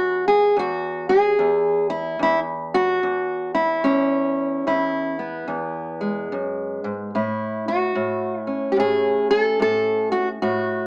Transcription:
0.00 0.56 E2 medium
0.00 0.27 F#4 loud
0.28 0.57 G#4 medium
0.57 1.38 E2 medium
0.57 1.09 F#4 medium
1.09 1.89 G#4 medium
1.39 2.19 E2 medium
1.90 2.20 E4 medium
2.19 3.02 E2 medium
2.19 2.39 E4 medium
2.74 3.54 F#4 loud
3.03 3.83 E2 medium
3.55 4.66 E4 medium
3.84 4.66 E2 medium
3.84 5.17 C#4 medium
4.67 5.46 E2 medium
4.67 6.31 E4 medium
5.19 7.13 B3 soft
5.48 6.30 E2 medium
6.01 7.10 G#3 soft
6.32 6.83 F#2 medium
6.84 7.14 G#2 medium
7.15 7.95 A2 medium
7.15 7.68 E4 soft
7.68 8.40 F#4 medium
7.95 8.76 A2 medium
8.40 8.72 E4 medium
8.47 10.38 C#4 soft
8.72 8.77 G4 medium
8.76 9.58 A2 medium
8.76 9.30 G#4 loud
9.31 9.60 A4 loud
9.59 10.41 A2 medium
9.59 10.11 A4 loud
10.12 10.28 F#4 medium
10.42 10.86 A2 medium
10.42 10.86 F#4 medium

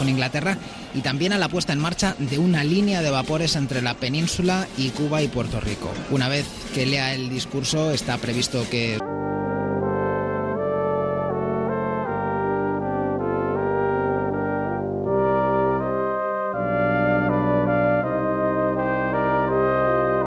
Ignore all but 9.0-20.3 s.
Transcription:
9.06 10.52 G1 soft
9.06 10.58 G3 soft
9.06 9.46 D4 soft
9.06 9.81 G4 medium
9.06 9.81 A#4 medium
9.44 9.83 C4 soft
9.81 10.19 A#3 soft
9.81 10.55 A4 medium
9.81 10.58 C5 medium
10.20 12.03 A3 soft
10.56 12.03 F#1 soft
10.56 12.05 A3 soft
10.56 11.31 A4 soft
10.56 11.33 D5 medium
11.30 11.69 F#4 soft
11.30 11.71 A4 medium
11.68 12.06 A4 medium
11.68 12.08 C5 medium
12.05 15.08 G1 soft
12.05 17.71 G3 soft
12.05 12.43 A#3 soft
12.05 12.80 G4 soft
12.05 12.80 A#4 medium
12.44 12.81 D4 soft
12.81 13.57 C4 soft
12.81 13.18 D4 soft
12.81 13.18 G4 medium
13.19 13.57 F4 medium
13.19 13.58 A4 medium
13.55 13.95 A#3 soft
13.55 14.31 G4 medium
13.55 14.31 A#4 medium
13.94 14.32 C4 soft
14.31 14.70 D4 soft
14.31 14.79 G4 medium
14.31 14.79 A#4 medium
14.69 15.09 F4 medium
15.06 16.27 C2 soft
15.06 16.27 G4 soft
15.06 15.76 A#4 medium
15.06 15.82 D5 medium
15.79 16.52 C5 medium
15.79 16.54 D#5 medium
16.54 17.99 B1 medium
16.54 17.99 D4 medium
16.54 17.31 D5 medium
16.54 17.31 F5 medium
17.29 17.68 B4 medium
17.29 17.66 D5 medium
17.66 18.02 D5 medium
17.66 18.05 F5 medium
18.03 20.26 C2 medium
18.03 20.26 G3 medium
18.03 19.48 D#4 medium
18.03 18.75 C5 medium
18.03 18.76 D#5 medium
18.76 19.12 G4 medium
18.76 19.15 C5 medium
19.13 19.48 A#4 medium
19.13 19.50 D5 medium
19.48 19.86 G4 medium
19.48 20.25 C5 medium
19.48 20.22 D#5 medium
19.88 20.26 F4 medium
20.23 20.26 D#4 medium

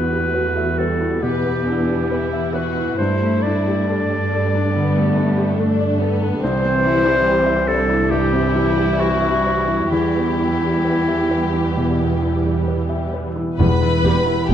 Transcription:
0.00 1.18 E2 soft
0.00 2.94 E2 soft
0.00 0.29 B3 soft
0.00 1.44 B3 soft
0.00 0.25 E4 soft
0.00 1.21 F#4 soft
0.00 0.80 B4 medium
0.12 0.47 G4 soft
0.33 0.77 A3 soft
0.33 0.69 B4 soft
0.57 0.92 E5 soft
0.77 1.20 G3 soft
0.77 1.24 A4 soft
0.77 1.14 B4 soft
1.01 1.35 E4 soft
1.21 1.57 B2 soft
1.21 2.98 E3 soft
1.21 2.98 B3 soft
1.21 2.55 G4 medium
1.21 1.63 B4 soft
1.44 1.79 B3 soft
1.66 2.10 D4 soft
1.66 2.01 E4 soft
1.89 2.24 G4 soft
2.10 2.54 E4 soft
2.10 2.46 B4 soft
2.33 2.68 E5 soft
2.53 2.98 F#4 soft
2.53 2.97 B4 soft
2.53 2.90 B4 soft
2.77 2.99 E4 soft
2.98 6.41 G2 soft
2.98 4.69 G2 soft
2.98 3.86 A3 soft
2.98 3.85 E4 soft
2.98 3.44 C5 medium
3.22 3.57 A3 soft
3.42 3.79 D4 soft
3.42 5.99 D5 medium
3.67 4.01 G4 soft
3.85 4.27 G3 soft
3.85 4.73 D4 soft
3.85 4.22 A4 soft
4.11 4.44 D5 soft
4.29 5.54 G3 soft
4.33 4.65 A4 soft
4.55 4.87 D4 soft
4.71 5.55 B3 soft
4.71 5.15 B3 soft
4.76 5.08 D3 soft
4.97 5.29 A3 soft
5.14 5.57 A3 soft
5.14 5.49 D4 soft
5.37 5.70 G4 soft
5.56 6.41 A3 soft
5.56 5.99 D4 soft
5.56 5.92 A4 soft
5.80 6.13 D5 soft
6.00 6.42 B3 medium
6.00 6.34 A4 soft
6.22 6.42 D4 soft
6.41 9.87 C2 soft
6.41 8.08 C2 soft
6.41 8.07 E3 medium
6.41 8.07 G3 medium
6.41 6.83 C4 soft
6.41 7.69 C5 medium
6.64 6.97 C4 soft
6.83 7.24 E4 medium
6.83 7.18 E4 soft
7.06 7.39 G4 soft
7.25 7.68 C4 medium
7.25 7.60 C5 soft
7.46 7.80 E5 soft
7.68 8.11 D4 soft
7.68 8.12 A4 medium
7.68 8.02 C5 soft
7.90 8.24 E4 soft
8.10 8.46 G2 soft
8.10 9.87 E3 soft
8.10 9.87 G3 medium
8.10 9.91 E4 medium
8.10 9.02 G4 medium
8.33 8.68 C4 soft
8.54 8.90 E4 soft
8.77 9.13 G4 soft
8.99 9.91 F#4 medium
8.99 9.36 C5 soft
9.22 9.59 E5 soft
9.45 9.82 C5 soft
9.68 9.91 E4 soft
9.91 13.40 E2 soft
9.91 11.74 E2 soft
9.91 13.36 E3 soft
9.91 13.36 G3 soft
9.91 12.65 E4 medium
9.91 13.11 G4 soft
10.16 10.53 B3 soft
10.39 10.76 E4 soft
10.62 10.99 G4 soft
10.85 11.22 B4 soft
11.08 11.45 E5 soft
11.31 11.68 B4 soft
11.54 11.91 E4 soft
11.77 12.14 B2 soft
12.00 12.37 B3 soft
12.22 12.59 E4 soft
12.45 12.82 G4 soft
12.67 13.05 B4 soft
12.89 13.28 E5 soft
13.13 13.51 B4 soft
13.36 13.59 E4 soft
13.59 13.68 E1 medium
13.59 14.53 E2 soft
13.59 14.53 E2 medium
13.59 13.68 E2 medium
13.59 13.69 G3 soft
13.59 13.68 B3 soft
13.59 14.45 B4 medium
13.59 14.46 B5 medium
13.82 14.18 E4 soft
14.04 14.13 E1 soft
14.04 14.12 E2 soft
14.04 14.14 G3 soft
14.04 14.14 B3 soft
14.04 14.40 G4 soft
14.26 14.53 E4 soft
14.49 14.53 E1 medium
14.49 14.53 E2 medium
14.49 14.53 B3 soft
14.49 14.53 G4 medium
14.49 14.53 G5 medium

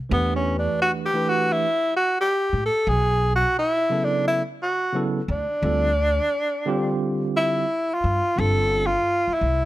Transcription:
0.09 0.66 E2 loud
0.09 1.08 E3 medium
0.09 1.08 A3 medium
0.09 0.33 B3 medium
0.09 1.09 D4 medium
0.09 1.09 G4 medium
0.09 1.10 B4 medium
0.36 0.56 C#4 medium
0.59 0.79 D4 medium
0.82 0.92 F#4 medium
1.05 1.30 G4 loud
1.13 1.64 E3 medium
1.13 1.65 A3 medium
1.13 1.65 D4 medium
1.13 1.66 G4 medium
1.13 1.66 B4 medium
1.29 1.54 F#4 medium
1.52 1.96 E4 loud
1.96 2.17 F#4 loud
2.21 2.62 G4 loud
2.53 2.69 A2 medium
2.65 2.90 A4 loud
2.87 3.42 B1 loud
2.87 3.34 G#4 loud
3.36 3.56 F#4 medium
3.58 4.06 E4 loud
3.90 4.41 C#3 medium
3.90 4.41 F#3 medium
3.90 4.41 B3 medium
3.90 4.42 E4 medium
3.90 4.42 A4 medium
4.04 4.26 D4 medium
4.28 4.42 E4 medium
4.63 5.01 F#4 medium
4.93 5.19 C#3 medium
4.93 5.20 F#3 medium
4.93 5.20 B3 medium
4.93 5.20 E4 medium
4.93 5.21 A4 medium
5.28 5.44 D2 medium
5.28 6.98 D4 loud
5.62 6.17 D2 loud
5.62 5.88 D3 medium
5.62 5.88 G3 medium
5.62 5.89 C4 medium
5.62 5.89 F4 medium
5.62 5.90 A4 medium
6.66 7.64 D3 medium
6.66 7.64 G3 medium
6.66 7.64 C4 medium
6.66 7.65 F4 medium
6.66 7.65 G4 loud
7.37 7.95 E4 loud
7.94 8.41 F4 loud
8.04 8.20 G2 medium
8.36 8.93 G1 loud
8.36 8.88 D3 medium
8.36 8.88 G3 medium
8.36 8.89 C4 medium
8.36 8.89 F4 medium
8.36 8.89 A4 medium
8.36 8.88 A4 loud
8.86 9.35 F4 loud
9.27 muted upright bass stroke medium
9.34 9.65 E4 medium
9.41 9.65 C2 medium

